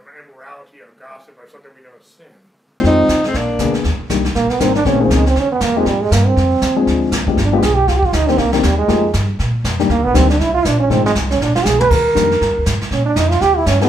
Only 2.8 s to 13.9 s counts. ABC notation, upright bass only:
X:1
M:4/4
L:1/8
Q:"Swing" 1/4=238
K:Eb
V:1 name="Upright bass" clef=bass
F,,2 E,,2 B,,,2 D,,2 | E,, z C,,2 B,,, z A,,,2 | B,,,2 _D,,2 E,,2 _F,,2 | A,,2 G,,2 F,,2 E,,2 |
D,,2 C,,2 G,,,2 =B,,,2 | C,,2 D,,2 C,,2 E,,2 | F,,2 G,,2 B,,2 F,,2 | (3E,, D,, B,,, D,,2 C,,2 B,,,2 |
A,,,2 C,,2 B,,, z _C,,2 | E,,2 F,,2 (3G,, E,, D,, A,, z | B,,2 F,,2 E,,2 G,,2 |]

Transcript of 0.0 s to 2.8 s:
immorality or gossip or something we know is sin,